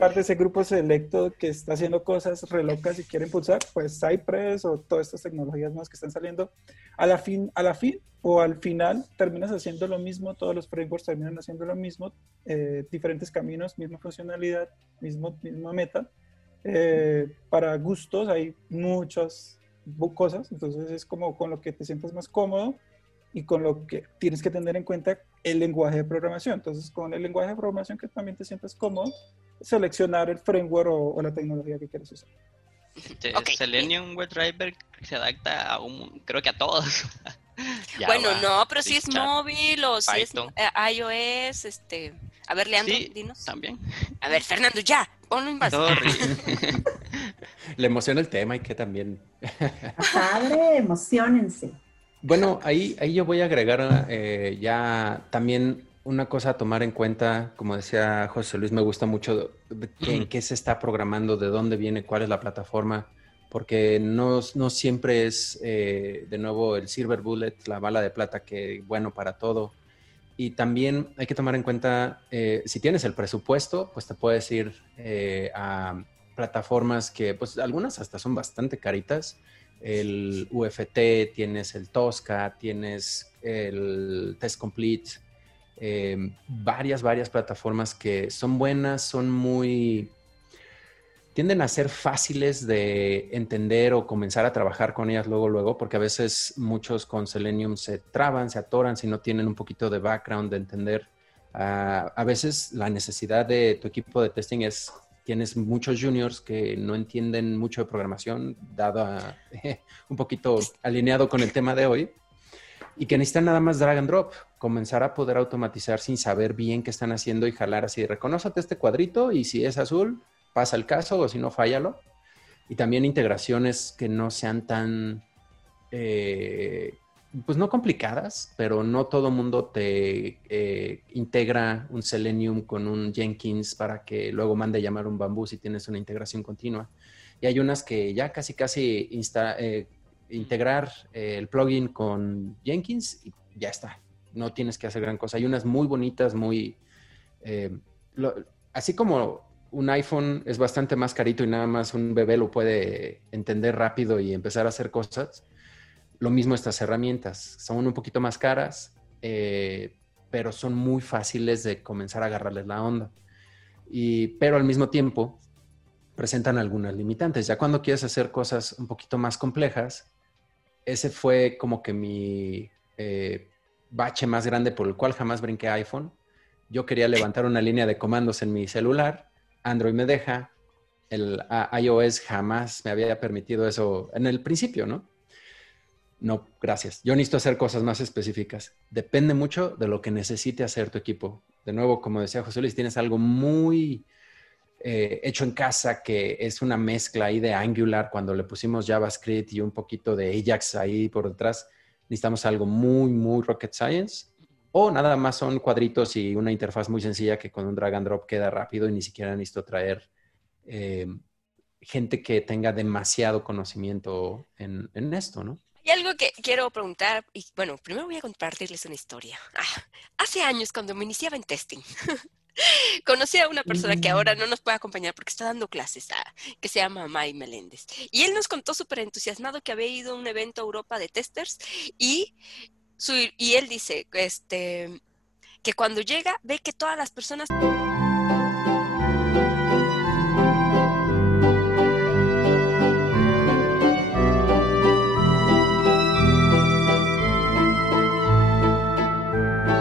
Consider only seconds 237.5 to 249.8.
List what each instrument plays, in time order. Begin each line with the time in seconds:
Already playing: harp C3 G3 C4 E4 C5, clarinet E4, oboe C5
237.61 french horn section E3 C4, viola section G3 E4, violin section G4 C5 G5, harp C5
237.79 harp G3
237.95 double bass section C2, cello section C2, harp C3, violin section A5
238.13 harp C4
238.29 french horn section E3 C4, viola section G3 E4, harp G3, violin section G4 C5
238.48 harp E4
238.65 french horn section E3 C4, viola section G3 E4, violin section G4 C5, harp C5
238.83 harp G3
238.99 double bass section D2, cello section D2, harp D3, clarinet F4, oboe B4, violin section G5
239.16 harp D4
239.33 french horn section F3 B3, viola section G3 F4, harp G3, violin section G4 B4
239.53 harp F4
239.69 french horn section F3 B3, viola section G3 F4, violin section G4 B4 B5, harp B4
239.88 harp G3
240.03 double bass section E1, cello section E2, harp E3, clarinet E4, oboe C5, violin section A5
240.21 harp G3
240.37 french horn section E3 C4, viola section G3 E4, harp E4, violin section G4 C5 G5
240.56 harp C5
240.73 french horn section E3 C4, viola section G3 E4, harp G4, violin section G4 C5 E5
240.92 harp E4
241.07 double bass section G1, cello section G2, harp G2, clarinet G4, oboe B4
241.25 harp D3
241.42 french horn section D3 B3, viola section G3 D4, harp G3, violin section G4 B4
241.60 harp D4
241.76 french horn section D3 B3, viola section G3 D4, violin section G4 B4 D5
241.94 harp G3
242.09 double bass section G1, harp G2, cello section G2, violin section E5
242.26 harp D3
242.44 french horn section D3 B3, harp G3, viola section G3 D4, violin section G4 B4
242.62 harp D4
242.79 french horn section D3 B3, viola section G3 D4, violin section G4 B4, harp B4
242.97 harp G3
243.11 double bass section A1, cello section A2, harp A2, clarinet F#4, oboe C5, violin section D5
243.29 harp A3
243.46 viola section D3 D4, harp F#3, french horn section F#3 C4, violin section F#4 C5
243.64 harp D4
243.81 viola section D3 D4, french horn section F#3 C4, violin section F#4 C5 F#5, harp C5
243.99 harp F#3
244.14 double bass section B1, cello section B2, harp B2, clarinet G4, oboe D5, violin section E5
244.31 harp B3
244.48 french horn section G3 D4, harp G3, viola section G3 D4, violin section G4 B4 D5
244.66 harp D4
244.82 viola section G3 D4, french horn section G3 D4, violin section G4 B4 B5, harp B4
245.00 harp G3
245.15 double bass section E1, cello section E2, harp E3, clarinet G4, oboe E5, violin section B5
245.33 harp G3
245.48 viola section G3 E4, french horn section G3 E4, harp E4, violin section G4 B4
245.67 harp B4
245.84 viola section G3 E4, french horn section G3 E4, violin section G4 B4 E6, harp G4
246.02 harp E4
246.18 double bass section E1, cello section E2, harp E3, violin section D6
246.35 harp G3
246.51 viola section G3 E4, french horn section G3 E4, harp E4, violin section G4 B4
246.70 harp B4
246.87 viola section G3 E4, french horn section G3 E4, harp G4, violin section G4 B4
247.05 harp E4
247.21 double bass section A1, harp A2, cello section A2, clarinet A4, oboe E5, violin section C6
247.37 harp E3
247.54 harp A3, french horn section A3 E4, viola section A3 E4, violin section E4 A4
247.91 viola section A3 E4, french horn section A3 E4, violin section E4 A4, harp A4
248.09 harp A3
248.20 violin section B5
248.26 double bass section A1, harp A2, cello section A2, violin section A5
248.43 harp E3
248.61 harp A3, viola section A3 E4, french horn section A3 E4, violin section E4 A4
248.79 harp E4
248.97 viola section A3 E4, french horn section A3 E4, violin section E4 A4, harp A4
249.15 harp A3
249.32 double bass section A1, harp A2, cello section A2, clarinet A4, oboe G5
249.49 harp E3
249.66 harp G3, french horn section G3 E4, viola section A3 E4, violin section G4 A4 C#5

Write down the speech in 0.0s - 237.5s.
parte de ese grupo selecto que está haciendo cosas re locas y quiere impulsar, pues Cypress o todas estas tecnologías más que están saliendo, a la fin, a la fin o al final terminas haciendo lo mismo, todos los frameworks terminan haciendo lo mismo, eh, diferentes caminos, misma funcionalidad, mismo, misma meta. Eh, para gustos hay muchas cosas, entonces es como con lo que te sientas más cómodo y con lo que tienes que tener en cuenta el lenguaje de programación. Entonces, con el lenguaje de programación que también te sientas cómodo, seleccionar el framework o, o la tecnología que quieres usar. Okay. Selenium WebDriver se adapta a un, creo que a todos. bueno, Java, no, pero si es C Sharp, móvil o si es Python. eh, iOS, este... A ver, Leandro, Sí, dinos. también. A ver, Fernando, ya, ponlo. Sorry. Le emociona el tema y que también. Padre, emocionense. Bueno, ahí, ahí yo voy a agregar eh, ya también una cosa a tomar en cuenta, como decía José Luis, me gusta mucho de qué se está programando, de dónde viene, cuál es la plataforma, porque no, no siempre es, eh, de nuevo, el silver bullet, la bala de plata, que bueno para todo. Y también hay que tomar en cuenta, eh, si tienes el presupuesto, pues te puedes ir eh, a plataformas que, pues algunas hasta son bastante caritas. El UFT, tienes el Tosca, tienes el Test Complete, eh, varias, varias plataformas que son buenas, son muy... tienden a ser fáciles de entender o comenzar a trabajar con ellas luego, luego, porque a veces muchos con Selenium se traban, se atoran si no tienen un poquito de background de entender. Ah, a veces la necesidad de tu equipo de testing es, tienes muchos juniors que no entienden mucho de programación, dado a- un poquito alineado con el tema de hoy, y que necesitan nada más drag and drop, comenzar a poder automatizar sin saber bien qué están haciendo y jalar así, reconócete este cuadrito y si es azul, pasa el caso o si no, fállalo. Y también integraciones que no sean tan, eh, pues no complicadas, pero no todo mundo te eh, integra un Selenium con un Jenkins para que luego mande llamar un Bamboo si tienes una integración continua. Y hay unas que ya casi, casi insta- eh, integrar el plugin con Jenkins y ya está. No tienes que hacer gran cosa. Hay unas muy bonitas, muy... así como un iPhone es bastante más carito y nada más un bebé lo puede entender rápido y empezar a hacer cosas, lo mismo estas herramientas. Son un poquito más caras, eh, pero son muy fáciles de comenzar a agarrarles la onda. Y, pero al mismo tiempo presentan algunas limitantes. Ya cuando quieres hacer cosas un poquito más complejas, ese fue como que mi eh, bache más grande por el cual jamás brinqué iPhone. Yo quería levantar una línea de comandos en mi celular, Android me deja, el iOS jamás me había permitido eso en el principio, ¿no? No, gracias. Yo necesito hacer cosas más específicas. Depende mucho de lo que necesite hacer tu equipo. De nuevo, como decía José Luis, tienes algo muy eh, hecho en casa que es una mezcla ahí de Angular cuando le pusimos JavaScript y un poquito de Ajax ahí por detrás. Necesitamos algo muy, muy rocket science. O nada más son cuadritos y una interfaz muy sencilla que con un drag and drop queda rápido y ni siquiera necesito traer eh, gente que tenga demasiado conocimiento en, en esto, ¿no? Hay algo que quiero preguntar, y bueno, primero voy a compartirles una historia. Ah, hace años, cuando me iniciaba en testing, conocí a una persona que ahora no nos puede acompañar porque está dando clases, ah, que se llama May Meléndez. Y él nos contó súper entusiasmado que había ido a un evento a Europa de testers y, y él dice, este que cuando llega ve que todas las personas